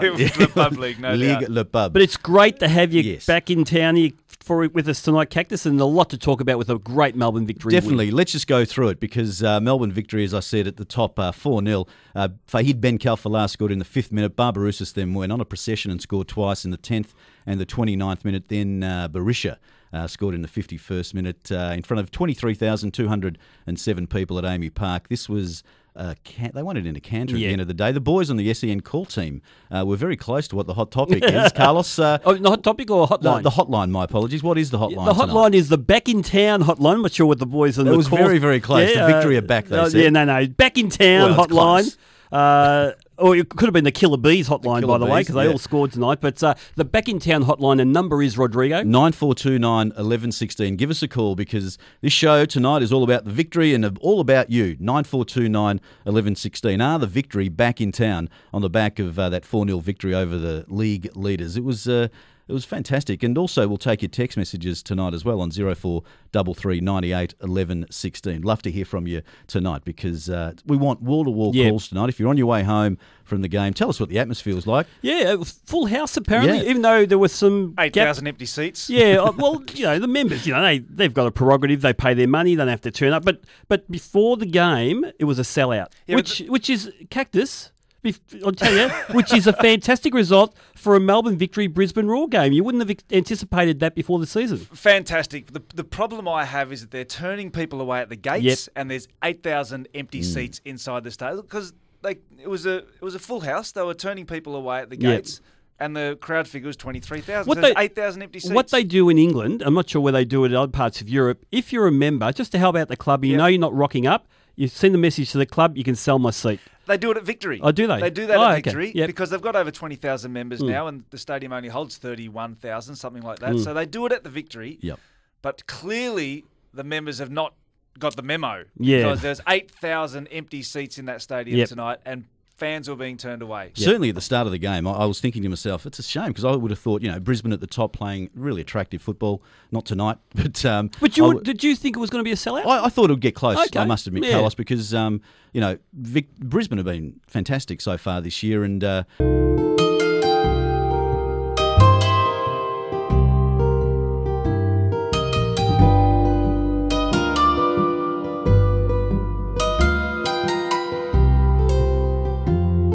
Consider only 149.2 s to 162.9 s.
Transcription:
Already playing: C2 F3 D#4 F4 A4
149.58 A4
149.78 F3 D#5
150.00 F5
150.22 F4 G5
150.44 C2 C3 G4
150.91 A#4
151.12 C3
151.57 G4 D#5
151.77 G2 C3 C5
151.81 E4
152.01 E4 C5
152.26 A#4
152.46 C3
152.92 G4
153.10 C2 C3 G4
153.59 A#4
153.81 C3
154.26 G4
154.44 G2 C3 E4
154.92 A#4
155.12 C2 C3 D#5
155.33 A#1 D#5
155.57 A1 G4 G5
155.69 G1
155.79 G1 G3 D4 F4 B4
156.25 B4
156.44 G3
156.90 B4 D#5
157.12 D2 G3 F4 A#4
157.36 D5
157.57 B4
157.77 G3
158.24 B4
158.46 G1 G3 B4
158.89 B4
159.11 G3
159.56 B4 D#5
159.78 D2 G3 F4 F5
160.24 B4 G5
160.43 G3
160.48 A#5
160.71 B5
160.92 B4
161.13 C2 C3 G4
161.59 A4
161.69 C5
161.79 C3
162.25 G4
162.47 F2 F3 F4

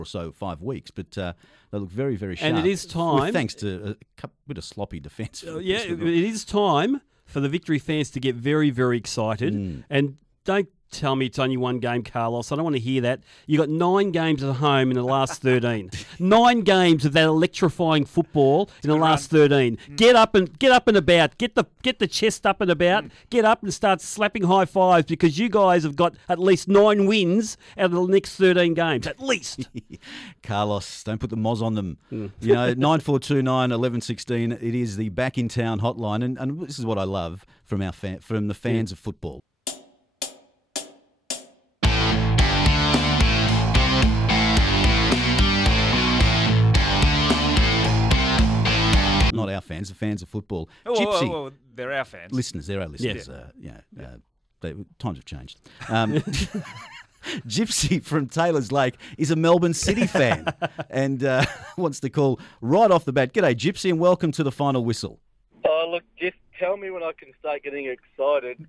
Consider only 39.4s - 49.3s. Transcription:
39.67 closed hi-hat
40.22 closed hi-hat
40.76 closed hi-hat
41.30 closed hi-hat
41.84 A1 A2, kick, china
42.11 A1 A2
42.39 G1 G2, kick, china
42.66 D2 D3, kick
42.93 snare, china
43.20 A1 A2, kick
43.47 A1 A2, china
43.74 C2 C3, kick
44.02 A1 A2, kick, china
44.29 A1 A2
44.56 G1 G2, kick, china
44.83 A1 A2, kick
45.11 B1 B2, snare, china
45.38 G2 G3, kick
45.65 A1 A2, kick, china
45.92 B1 B2
46.20 A1 A2, kick, china
46.48 A1 A2
46.75 G1 G2, kick, china
47.02 D2 D3, kick
47.30 snare, china
47.56 A1 A2, kick
47.84 A1 A2, china
48.11 C2 C3, kick
48.38 A1 A2, kick, china
48.66 A1 A2
48.93 G1 G2, kick, china
49.21 A1 A2, kick

